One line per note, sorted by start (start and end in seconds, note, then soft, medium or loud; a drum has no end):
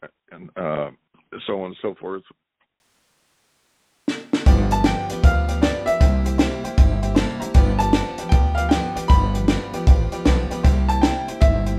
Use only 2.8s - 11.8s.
4.08 snare medium
4.33 snare medium
4.46 4.91 G1 loud
4.46 4.71 G2 medium
4.46 4.72 D3 loud
4.46 4.72 F3 medium
4.46 4.72 B3 medium
4.46 4.71 F4 loud
4.46 4.70 G4 loud
4.46 4.61 B4 loud
4.46 4.62 D5 loud
4.46 4.61 G5 loud
4.46 kick loud
4.46 closed hi-hat medium
4.71 4.86 B3 medium
4.71 4.86 F4 medium
4.71 4.85 G4 medium
4.71 4.80 B4 medium
4.71 4.79 D5 medium
4.71 4.80 E5 medium
4.71 4.85 A5 loud
4.71 closed hi-hat medium
4.75 4.85 F3 soft
4.84 5.10 G2 medium
4.84 5.10 D3 medium
4.84 5.11 F3 medium
4.84 5.11 B3 medium
4.84 5.10 F4 medium
4.84 5.09 G4 medium
4.84 5.00 B4 medium
4.84 5.00 D5 medium
4.84 5.00 G5 loud
4.84 5.25 G5 loud
4.84 snare loud
4.84 closed hi-hat medium
5.10 5.23 F3 soft
5.10 5.24 B3 medium
5.10 5.24 F4 medium
5.10 5.24 G4 medium
5.10 5.18 B4 medium
5.10 5.18 D5 medium
5.10 5.18 G5 medium
5.10 muted upright bass stroke medium
5.10 closed hi-hat medium
5.23 5.68 D2 medium
5.23 5.49 F3 medium
5.23 5.49 B3 medium
5.23 5.48 F4 medium
5.23 5.38 B4 medium
5.23 5.38 D5 medium
5.23 5.64 F5 loud
5.23 5.38 G5 medium
5.23 kick loud
5.23 closed hi-hat medium
5.27 5.47 G4 medium
5.48 5.62 F3 soft
5.48 5.62 B3 soft
5.48 5.63 F4 soft
5.48 5.62 G4 medium
5.48 5.57 B4 medium
5.48 5.57 D5 medium
5.48 5.57 G5 medium
5.48 closed hi-hat medium
5.61 5.87 G2 medium
5.61 5.88 D3 medium
5.61 5.88 F3 medium
5.61 5.87 B3 medium
5.61 5.86 F4 medium
5.61 5.85 G4 medium
5.61 5.77 B4 loud
5.61 5.77 D5 medium
5.61 5.88 D5 medium
5.61 5.77 G5 loud
5.61 snare loud
5.61 closed hi-hat medium
5.86 6.01 F3 soft
5.86 6.02 B3 soft
5.86 6.01 F4 soft
5.86 6.01 G4 medium
5.86 5.95 B4 medium
5.86 5.95 D5 medium
5.86 7.37 E5 medium
5.86 5.95 G5 medium
5.86 muted upright bass stroke medium
5.86 closed hi-hat medium
6.00 6.45 C2 loud
6.00 6.26 C3 medium
6.00 6.26 G3 medium
6.00 6.26 A#3 medium
6.00 6.25 E4 medium
6.00 6.23 G4 medium
6.00 6.15 C5 medium
6.00 6.16 E5 medium
6.00 6.16 G5 loud
6.00 kick loud
6.00 closed hi-hat medium
6.25 6.39 A#3 soft
6.25 6.39 E4 medium
6.25 6.39 G4 medium
6.25 6.34 C5 medium
6.25 6.34 E5 medium
6.25 6.34 G5 medium
6.25 closed hi-hat medium
6.38 6.64 C3 medium
6.38 6.64 G3 medium
6.38 6.65 A#3 medium
6.38 6.65 E4 medium
6.38 6.63 G4 loud
6.38 6.54 C5 loud
6.38 6.54 E5 loud
6.38 6.54 G5 loud
6.38 snare loud
6.38 closed hi-hat medium
6.64 6.77 A#3 soft
6.64 6.79 E4 medium
6.64 6.78 G4 medium
6.64 6.73 C5 medium
6.64 6.72 E5 medium
6.64 6.73 G5 loud
6.64 muted upright bass stroke medium
6.64 closed hi-hat medium
6.78 7.22 G1 medium
6.78 7.03 G3 medium
6.78 7.03 A#3 medium
6.78 7.04 E4 medium
6.78 7.02 G4 medium
6.78 6.93 C5 medium
6.78 6.93 E5 medium
6.78 6.93 G5 loud
6.78 kick loud
6.78 closed hi-hat medium
7.02 7.17 E4 medium
7.02 7.17 G4 medium
7.02 7.11 C5 medium
7.02 7.11 E5 medium
7.02 7.11 G5 medium
7.02 closed hi-hat medium
7.07 7.17 A#3 soft
7.15 7.42 C3 medium
7.15 7.42 G3 medium
7.15 7.42 A#3 loud
7.15 7.42 E4 loud
7.15 7.31 C5 loud
7.15 7.31 E5 loud
7.15 7.31 A5 loud
7.15 snare loud
7.15 closed hi-hat medium
7.19 7.40 G4 loud
7.40 7.56 E4 medium
7.40 7.55 G4 medium
7.40 7.49 C5 loud
7.40 7.49 E5 medium
7.40 7.49 A#5 loud
7.40 muted upright bass stroke medium
7.40 closed hi-hat medium
7.45 7.57 A#3 medium
7.54 7.99 G1 loud
7.54 7.80 G2 medium
7.54 7.81 D3 loud
7.54 7.81 F3 loud
7.54 7.81 B3 loud
7.54 7.81 F4 loud
7.54 7.80 G4 loud
7.54 7.70 B4 loud
7.54 7.70 D5 loud
7.54 7.70 G5 loud
7.54 kick loud
7.54 closed hi-hat medium
7.79 7.95 F4 soft
7.79 7.94 G4 medium
7.79 7.88 B4 medium
7.79 7.88 D5 medium
7.79 7.89 G5 medium
7.79 8.28 A5 loud
7.79 closed hi-hat medium
7.83 7.95 F3 soft
7.83 7.95 B3 soft
7.93 8.20 G2 medium
7.93 8.20 D3 medium
7.93 8.20 F3 medium
7.93 8.20 B3 medium
7.93 8.08 B4 medium
7.93 8.08 D5 medium
7.93 8.09 G5 loud
7.93 snare loud
7.93 closed hi-hat medium
7.97 8.20 F4 medium
7.97 8.18 G4 medium
8.18 8.33 F4 medium
8.18 8.33 G4 medium
8.18 8.27 B4 medium
8.18 8.27 D5 medium
8.18 8.27 G5 medium
8.18 muted upright bass stroke medium
8.18 closed hi-hat medium
8.22 8.31 F3 soft
8.22 8.32 B3 soft
8.29 8.77 D2 medium
8.29 8.57 F3 medium
8.29 8.47 B4 medium
8.29 8.47 D5 medium
8.29 8.57 G5 medium
8.29 8.47 A5 medium
8.29 kick loud
8.29 closed hi-hat loud
8.33 8.58 B3 medium
8.33 8.58 F4 medium
8.33 8.56 G4 medium
8.55 8.71 G4 medium
8.55 8.65 B4 medium
8.55 8.65 D5 medium
8.55 8.70 F5 medium
8.55 8.65 G5 medium
8.55 closed hi-hat medium
8.59 8.71 F3 soft
8.59 8.71 B3 soft
8.59 8.72 F4 soft
8.69 8.96 G2 medium
8.69 8.96 D3 medium
8.69 8.96 F3 medium
8.69 8.97 B3 medium
8.69 8.97 F4 medium
8.69 8.86 B4 loud
8.69 8.86 D5 medium
8.69 9.06 G5 medium
8.69 8.86 G5 loud
8.69 snare loud
8.69 closed hi-hat medium
8.73 8.95 G4 loud
8.95 9.11 B3 medium
8.95 9.11 F4 soft
8.95 9.10 G4 medium
8.95 9.04 B4 medium
8.95 9.04 D5 medium
8.95 9.04 G5 medium
8.95 muted upright bass stroke medium
8.95 closed hi-hat medium
9.00 9.10 F3 soft
9.08 9.54 G1 medium
9.08 9.35 G2 medium
9.08 9.35 D3 medium
9.08 9.36 F3 medium
9.08 9.36 B3 medium
9.08 9.24 B4 loud
9.08 9.25 D5 medium
9.08 9.25 G5 loud
9.08 10.46 B5 loud
9.08 kick loud
9.08 closed hi-hat medium
9.13 9.36 F4 medium
9.13 9.34 G4 medium
9.34 9.49 B3 medium
9.34 9.49 F4 soft
9.34 9.49 G4 medium
9.34 9.43 B4 medium
9.34 9.43 D5 medium
9.34 9.43 G5 medium
9.34 closed hi-hat medium
9.38 9.49 F3 soft
9.48 9.74 G2 medium
9.48 9.74 D3 medium
9.48 9.74 F3 medium
9.48 9.74 B3 medium
9.48 9.74 F4 medium
9.48 9.72 G4 medium
9.48 9.63 B4 medium
9.48 9.63 D5 medium
9.48 9.63 G5 loud
9.48 snare loud
9.48 closed hi-hat medium
9.73 9.88 B3 medium
9.73 9.88 F4 medium
9.73 9.87 G4 medium
9.73 9.82 B4 medium
9.73 9.82 D5 medium
9.73 9.82 G5 loud
9.73 muted upright bass stroke medium
9.73 closed hi-hat medium
9.77 9.87 F3 medium
9.87 10.08 A1 medium
9.87 10.13 F3 medium
9.87 10.13 B3 medium
9.87 10.12 F4 medium
9.87 10.02 B4 medium
9.87 10.02 D5 medium
9.87 10.10 F5 medium
9.87 10.02 G5 loud
9.87 kick loud
9.87 closed hi-hat medium
9.91 10.12 G4 medium
10.12 10.26 F3 soft
10.12 10.26 B3 medium
10.12 10.26 F4 medium
10.12 10.26 G4 medium
10.12 10.20 B4 medium
10.12 10.20 D5 medium
10.12 10.20 G5 loud
10.12 closed hi-hat medium
10.25 10.47 B1 medium
10.25 10.51 G2 medium
10.25 10.51 D3 medium
10.25 10.51 F3 loud
10.25 10.52 B3 medium
10.25 10.51 F4 medium
10.25 10.49 G4 loud
10.25 10.40 B4 loud
10.25 10.40 D5 loud
10.25 10.40 G5 loud
10.25 10.49 A5 medium
10.25 snare loud
10.25 closed hi-hat medium
10.50 10.64 F3 soft
10.50 10.65 B3 medium
10.50 10.65 F4 medium
10.50 10.64 G4 medium
10.50 10.59 B4 medium
10.50 10.59 D5 medium
10.50 10.59 G5 medium
10.50 10.63 B5 medium
10.50 muted upright bass stroke medium
10.50 closed hi-hat medium
10.63 11.09 C2 medium
10.63 10.89 C3 medium
10.63 10.89 G3 medium
10.63 10.90 A#3 loud
10.63 10.90 E4 medium
10.63 10.88 G4 medium
10.63 10.79 C5 loud
10.63 10.79 E5 loud
10.63 10.79 G5 loud
10.63 kick loud
10.63 closed hi-hat medium
10.89 11.04 E4 soft
10.89 11.03 G4 medium
10.89 10.97 C5 medium
10.89 10.97 E5 medium
10.89 10.97 G5 medium
10.89 11.03 A5 loud
10.89 closed hi-hat medium
10.93 11.04 A#3 soft
11.02 11.28 C3 medium
11.02 11.29 G3 medium
11.02 11.29 A#3 medium
11.02 11.29 E4 medium
11.02 11.28 G4 medium
11.02 11.18 C5 medium
11.02 11.18 E5 medium
11.02 11.42 G5 loud
11.02 11.18 A#5 loud
11.02 snare loud
11.02 closed hi-hat medium
11.28 11.42 A#3 soft
11.28 11.43 E4 medium
11.28 11.42 G4 medium
11.28 11.36 C5 medium
11.28 11.36 E5 medium
11.28 11.36 G5 medium
11.28 muted upright bass stroke medium
11.28 closed hi-hat medium
11.41 11.78 G1 medium
11.41 11.67 G3 medium
11.41 11.67 A#3 medium
11.41 11.68 E4 medium
11.41 11.57 C5 medium
11.41 11.78 E5 loud
11.41 11.57 E5 medium
11.41 11.57 G5 medium
11.41 kick loud
11.41 closed hi-hat medium
11.45 11.66 G4 medium
11.66 11.78 E4 soft
11.66 11.78 G4 medium
11.66 11.75 C5 medium
11.66 11.75 E5 medium
11.66 11.75 G5 medium
11.66 closed hi-hat medium
11.70 11.78 A#3 soft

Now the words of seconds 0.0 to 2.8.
and uh, so on and so forth.